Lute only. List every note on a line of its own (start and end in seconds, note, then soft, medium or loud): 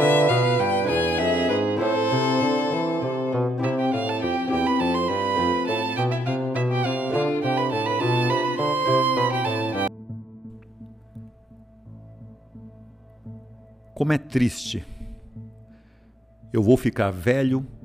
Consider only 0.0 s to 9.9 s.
0.00 0.26 D3 medium
0.00 0.84 B3 medium
0.00 0.84 F4 medium
0.00 0.85 B4 medium
0.30 0.56 B2 medium
0.59 0.86 G2 medium
0.84 1.75 D4 medium
0.84 1.75 E4 medium
0.84 1.76 B4 soft
0.89 1.16 E2 medium
1.19 1.46 F2 medium
1.50 1.77 G#2 medium
1.77 3.57 C4 medium
1.77 3.58 E4 medium
1.77 3.59 A4 medium
1.81 2.08 A2 medium
2.12 2.39 C3 medium
2.42 2.69 D3 medium
2.72 2.99 E3 soft
3.02 3.30 C3 medium
3.32 3.60 B2 medium
3.58 4.46 C4 soft
3.58 4.47 E4 soft
3.58 4.48 G4 soft
3.63 3.90 C3 soft
3.93 4.19 A2 soft
4.23 4.49 F2 soft
4.47 5.34 C4 soft
4.47 5.35 E4 soft
4.47 5.36 G4 soft
4.52 4.78 E2 soft
4.80 5.07 F2 soft
5.09 5.36 G2 soft
5.35 5.93 A3 soft
5.35 5.94 C4 soft
5.35 7.10 F4 soft
5.39 5.65 F2 soft
5.68 5.94 A2 soft
5.97 6.23 B2 soft
6.26 6.53 C3 soft
6.54 6.82 B2 soft
6.85 7.11 C3 soft
7.10 7.40 A3 soft
7.10 7.97 D4 soft
7.10 7.98 F4 soft
7.14 7.41 D3 soft
7.43 7.70 C3 soft
7.73 7.99 A2 soft
8.00 8.28 B2 soft
8.00 8.85 D4 soft
8.00 8.85 F4 soft
8.31 8.57 C3 soft
8.59 8.85 D3 medium
8.85 9.14 C3 soft
8.85 9.88 C4 soft
8.85 9.88 E4 soft
9.17 9.43 B2 soft
9.45 9.71 A2 soft
9.74 9.88 G2 soft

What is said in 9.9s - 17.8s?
Como é triste. Eu vou ficar velho